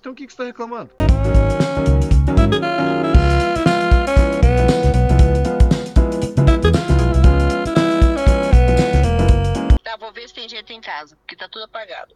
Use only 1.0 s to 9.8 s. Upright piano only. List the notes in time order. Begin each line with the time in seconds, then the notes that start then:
1.25 D#3 F#3 A#3 C#4
1.76 D#3 F#3 A#3 C#4
2.28 D#3 F#3 A#3 C#4
2.64 C#5
2.78 D#3 F#3 A#3 C#4
2.89 G#4
3.15 F3 G#3 B3 F4
3.66 F3 G#3 B3 F4
4.18 F3 G#3 B3 E4
4.58 F3 G#3 B3 E4
5.10 F3 G#3 B3 E4
5.45 F3 G#3 B3 F4
5.96 F3 G#3 B3 E4
6.37 F3 G#3 B3 E4
6.89 F3 G#3 B3 E4
7.24 F3 G#3 B3 C#4
7.76 F3 G#3 B3 E4
8.27 F3 G#3 B3 E4
8.67 F3 G#3 B3 E4
9.19 F3 G#3 B3 E4
9.55 E3 G#3 A#3 C#4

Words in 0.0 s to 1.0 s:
Então o que, que você tá reclamando?